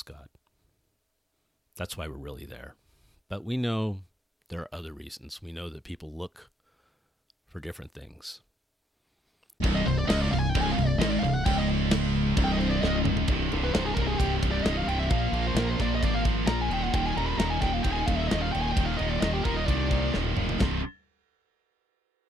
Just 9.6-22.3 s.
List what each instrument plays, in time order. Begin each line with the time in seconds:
9.63 fingered electric bass C1, distorted electric guitar C2, kick, crash
9.75 lead electric guitar D#5
9.85 fingered electric bass C1, distorted electric guitar C2, lead electric guitar C5, crash
9.99 lead electric guitar D5
10.07 fingered electric bass C#1, distorted electric guitar C#2, lead electric guitar D#5, snare, crash
10.22 lead electric guitar D5
10.31 fingered electric bass C1, distorted electric guitar C2, lead electric guitar F5, snare, crash
10.39 lead electric guitar G#5
10.49 lead electric guitar G5
10.55 fingered electric bass C1, distorted electric guitar C2, kick, crash
10.61 lead electric guitar G#5
10.71 lead electric guitar F5
10.77 fingered electric bass C1, distorted electric guitar C2, crash
10.87 lead electric guitar D5
10.98 fingered electric bass G#1, distorted electric guitar G#2, lead electric guitar D#5, snare, crash
11.09 lead electric guitar D5
11.20 fingered electric bass C1, distorted electric guitar C2, lead electric guitar F5
11.24 crash
11.34 lead electric guitar F#5
11.45 fingered electric bass C#1, distorted electric guitar C#2, lead electric guitar G5, kick, crash
11.58 lead electric guitar D#5
11.69 crash
11.91 snare, crash
12.16 crash
12.37 fingered electric bass C1, distorted electric guitar C2, kick, crash
12.44 lead electric guitar G5
12.52 lead electric guitar D#5
12.58 lead electric guitar C5, crash
12.70 lead electric guitar D5
12.82 fingered electric bass C#1, distorted electric guitar C#2, lead electric guitar D#5, snare
13.05 mid tom
13.17 floor tom
13.28 fingered electric bass C1, distorted electric guitar C2 G2 C3, kick, ride
13.52 fingered electric bass C1, distorted electric guitar C2 G2 C3, ride
13.64 lead electric guitar B4
13.74 fingered electric bass C1, distorted electric guitar C2 G2 C3, lead electric guitar C5, snare, ride
13.86 lead electric guitar G#4
13.95 fingered electric bass C1, distorted electric guitar C2 G2, lead electric guitar A#4, kick, ride
13.99 distorted electric guitar C3
14.07 lead electric guitar G#4
14.18 fingered electric bass C1, distorted electric guitar C2 G2, lead electric guitar G4, kick, ride
14.22 distorted electric guitar C3
14.43 fingered electric bass C1, distorted electric guitar C2 G2 C3, kick, ride
14.51 lead electric guitar D5
14.64 fingered electric bass C1, distorted electric guitar C2 G2 C3, lead electric guitar D#5, snare, ride
14.77 lead electric guitar F5
14.87 fingered electric bass C1, distorted electric guitar C2 G2 C3, lead electric guitar G5, ride
14.99 lead electric guitar E5
15.10 fingered electric bass A#1, distorted electric guitar A#2 F3 A#3, lead electric guitar F5, kick, ride
15.32 fingered electric bass A#1, distorted electric guitar A#2 F3 A#3, ride
15.47 lead electric guitar C5
15.54 fingered electric bass A#1, distorted electric guitar A#2, snare, ride
15.58 distorted electric guitar F3 A#3, lead electric guitar A#4
15.70 lead electric guitar C5
15.80 fingered electric bass A#1, distorted electric guitar A#2 F3 A#3, lead electric guitar D5, kick, snare, ride
15.95 lead electric guitar D#5
16.03 fingered electric bass G#1, distorted electric guitar A#2 F3 A#3, lead electric guitar D5, kick, ride
16.14 lead electric guitar F5
16.25 distorted electric guitar A#2 F3 A#3, kick, ride
16.47 fingered electric bass A#1, distorted electric guitar A#2 F3 A#3, lead electric guitar A#5, snare, ride
16.61 lead electric guitar G#5
16.69 fingered electric bass D#1, distorted electric guitar D#2 A#2 D#3, ride
16.73 lead electric guitar G5
16.82 lead electric guitar F#5
16.93 fingered electric bass D#1, distorted electric guitar D#2 A#2 D#3, lead electric guitar G5, kick, ride
17.07 lead electric guitar G#5
17.16 fingered electric bass D#1, distorted electric guitar D#2 A#2 D#3, lead electric guitar A#5, ride
17.26 lead electric guitar B5
17.38 fingered electric bass D#1, distorted electric guitar D#2 A#2 D#3, lead electric guitar A#5, snare, ride
17.50 lead electric guitar G#5
17.61 fingered electric bass D#1, distorted electric guitar D#2 A#2 D#3, lead electric guitar G5, kick, snare, ride
17.74 lead electric guitar F5
17.83 fingered electric bass D#1, distorted electric guitar D#2 A#2, lead electric guitar G5, kick, ride
17.87 distorted electric guitar D#3
17.92 lead electric guitar G#5
18.06 fingered electric bass D#1, distorted electric guitar D#2 A#2, lead electric guitar F5, kick, ride
18.11 distorted electric guitar D#3
18.16 lead electric guitar E5
18.27 distorted electric guitar D#2, lead electric guitar D#5, ride
18.31 fingered electric bass D#1, distorted electric guitar A#2 D#3, snare
18.42 lead electric guitar F5
18.52 fingered electric bass D#1, distorted electric guitar D#2 A#2 D#3, lead electric guitar G5, ride
18.61 lead electric guitar G#5
18.72 lead electric guitar G5
18.77 fingered electric bass D#1, distorted electric guitar D#2 A#2 D#3, kick, ride
18.86 lead electric guitar F5
18.97 fingered electric bass D#1, distorted electric guitar D#2 A#2 D#3, lead electric guitar D#5, ride
19.09 lead electric guitar D5
19.21 fingered electric bass D#1, distorted electric guitar D#2 A#2 D#3, lead electric guitar D#5, snare, ride
19.33 lead electric guitar G4
19.45 fingered electric bass D#1, distorted electric guitar D#2 A#2 D#3, lead electric guitar A#4, kick, ride
19.56 lead electric guitar D#5
19.67 fingered electric bass C2, distorted electric guitar D#2 A#2 D#3, lead electric guitar D5, kick, ride
19.91 distorted electric guitar D#2 A#2 D#3, kick, ride
20.13 fingered electric bass D#1, distorted electric guitar D#2 A#2 D#3, snare
20.25 mid tom
20.37 fingered electric bass D1, distorted electric guitar D#2 A#2 D#3, mid tom
20.49 floor tom
20.60 fingered electric bass C1, distorted electric guitar C2 G2 C3, kick, snare, splash